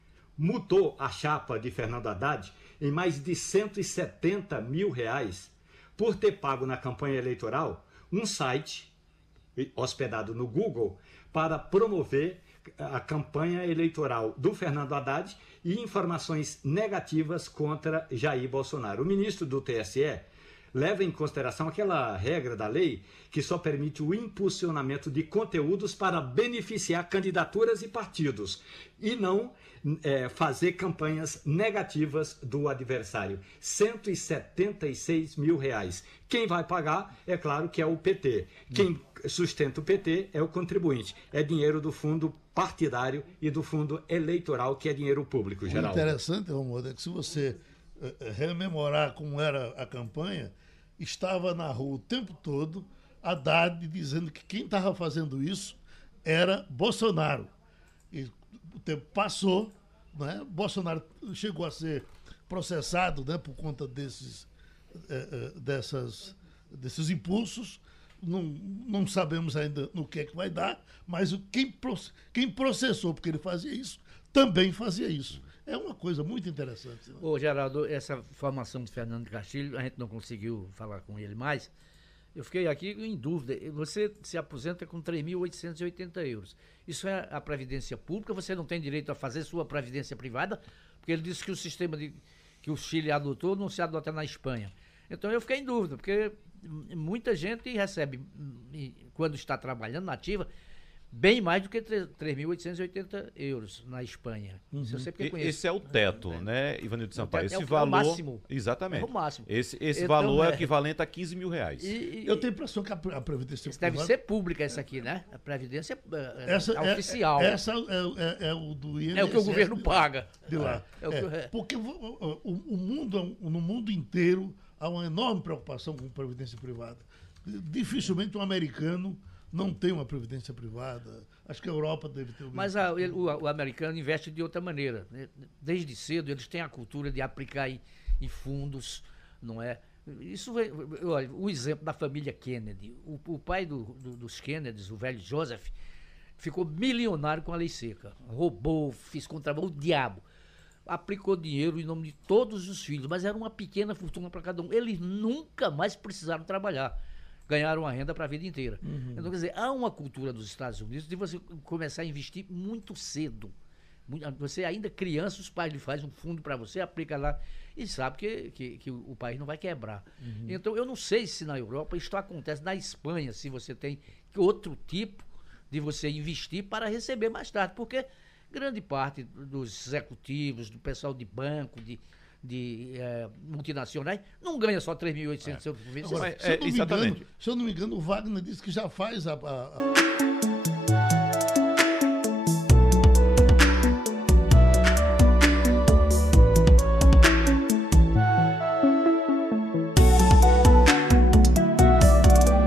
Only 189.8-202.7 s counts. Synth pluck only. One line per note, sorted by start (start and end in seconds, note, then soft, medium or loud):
189.80 190.20 A2 medium
189.80 190.42 E3 medium
189.80 190.19 C#4 medium
189.97 191.11 E4 loud
190.20 191.33 C#4 medium
190.42 191.56 A3 medium
190.65 191.09 E3 medium
190.88 192.01 A2 loud
191.11 192.24 E3 medium
191.56 192.00 C#4 medium
191.79 192.70 E4 loud
192.01 192.70 C#4 medium
192.24 192.70 A3 medium
192.47 192.70 E3 medium
192.70 193.83 B2 loud
192.92 194.06 F#3 medium
193.38 193.82 B3 medium
193.60 194.74 D4 loud
193.83 194.97 B3 medium
194.06 195.20 A3 medium
194.29 194.73 F#3 medium
194.51 195.65 B2 loud
194.74 195.88 F#3 medium
195.20 195.64 B3 medium
195.42 196.33 D4 loud
195.65 196.33 B3 medium
195.88 196.33 A3 medium
196.11 196.33 F#3 medium
196.33 197.47 A2 loud
196.56 197.70 E3 medium
197.01 197.46 C#4 medium
197.24 198.38 E4 loud
197.47 198.61 C#4 medium
197.70 198.83 A3 medium
197.92 198.37 E3 medium
198.15 199.29 A2 medium
198.38 199.51 E3 medium
198.83 199.27 C#4 medium
199.06 199.97 E4 loud
199.29 199.97 C#4 medium
199.52 199.97 A3 medium
199.74 199.97 E3 medium
199.97 201.11 B2 loud
200.20 201.33 F#3 medium
200.65 201.09 B3 medium
200.88 202.01 D4 loud
201.11 202.24 B3 medium
201.33 202.47 A3 medium
201.56 202.00 F#3 medium
201.79 202.66 B2 loud
202.02 202.66 F#3 medium
202.47 202.66 B3 medium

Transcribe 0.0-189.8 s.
mutou a chapa de Fernando Haddad em mais de 170 mil reais por ter pago na campanha eleitoral um site hospedado no Google para promover a campanha eleitoral do Fernando Haddad e informações negativas contra Jair Bolsonaro. O ministro do TSE leva em consideração aquela regra da lei que só permite o impulsionamento de conteúdos para beneficiar candidaturas e partidos e não é, fazer campanhas negativas do adversário. 176 mil reais. Quem vai pagar, é claro que é o PT. Quem sustenta o PT é o contribuinte. É dinheiro do fundo partidário e do fundo eleitoral, que é dinheiro público, geral. O interessante, Romualdo, é que se você eh, eh, rememorar como era a campanha, estava na rua o tempo todo Haddad dizendo que quem estava fazendo isso era Bolsonaro. E o tempo passou, né? Bolsonaro chegou a ser processado né, por conta desses, é, é, dessas, desses impulsos. Não, não sabemos ainda no que é que vai dar, mas quem, quem processou porque ele fazia isso também fazia isso. É uma coisa muito interessante. Né? Ô, Geraldo, essa formação de Fernando Castilho, a gente não conseguiu falar com ele mais. Eu fiquei aqui em dúvida. Você se aposenta com 3.880 euros. Isso é a previdência pública? Você não tem direito a fazer sua previdência privada? Porque ele disse que o sistema de, que o Chile adotou não se adota na Espanha. Então eu fiquei em dúvida, porque muita gente recebe, quando está trabalhando na ativa, bem mais do que 3.880 euros na Espanha. Uhum. Isso eu sempre conheço. Esse é o teto, é. né, Ivanildo de Sampaio? Esse é o, valor. É o máximo. Exatamente. É o máximo. Esse, esse então, valor é... é equivalente a 15 mil reais. E, e, eu tenho a impressão que a, a Previdência deve ser pública, essa aqui, né? A Previdência é, essa é, oficial. Essa é, é, o do INSS. É o que o governo paga. De lá. porque o, o mundo, no mundo inteiro há uma enorme preocupação com previdência privada. Dificilmente um americano não tem uma previdência privada. Acho que a Europa deve ter. Mas a, ele, o, o, americano investe de outra maneira. Né? Desde cedo eles têm a cultura de aplicar em, em fundos, não é? Isso, olha, o exemplo da família Kennedy. O, o pai do, do, dos Kennedys, o velho Joseph, ficou milionário com a lei seca. Roubou, fez contrabando, o diabo. Aplicou dinheiro em nome de todos os filhos, mas era uma pequena fortuna para cada um. Eles nunca mais precisaram trabalhar ganharam uma renda para a vida inteira. Uhum. Então, quer dizer, há uma cultura dos Estados Unidos de você começar a investir muito cedo. Você ainda criança, os pais lhe fazem um fundo para você, aplica lá e sabe que, que, que, o país não vai quebrar. Uhum. Então, eu não sei se na Europa isso acontece. Na Espanha, se você tem outro tipo de você investir para receber mais tarde, porque grande parte dos executivos, do pessoal de banco, de, de é, multinacionais, não ganha só 3.800 euros por mês. Agora, se, eu é, exatamente. Engano, se eu não me engano, o Wagner disse que já faz a, a, a